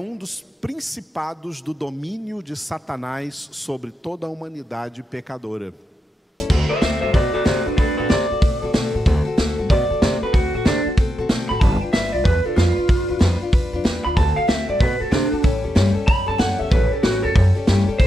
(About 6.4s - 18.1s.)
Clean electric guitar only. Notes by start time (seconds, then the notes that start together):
6.69 C5 E5
6.81 C5 E5
7.01 C5 E5
7.13 F#4 D5
7.34 F#4 D5
7.45 F#4 D5
7.66 D4 B4
7.77 D4 B4
7.97 D4 B4
8.10 D5
9.70 D5
10.23 B4
10.33 F#4
10.55 F#4
10.67 D4
11.49 B5
11.60 A5
11.81 G5
11.93 E5
12.13 D5
12.24 B4
12.45 A4
12.56 F4
14.05 B5
14.17 A5
14.36 F5
14.48 E5
14.70 D5
14.80 B4
15.01 A4
15.12 D4
16.07 B5
16.28 A5
16.39 F#5
16.59 E5
16.71 B4
16.92 A4
17.03 F#4
17.23 A4
17.99 C5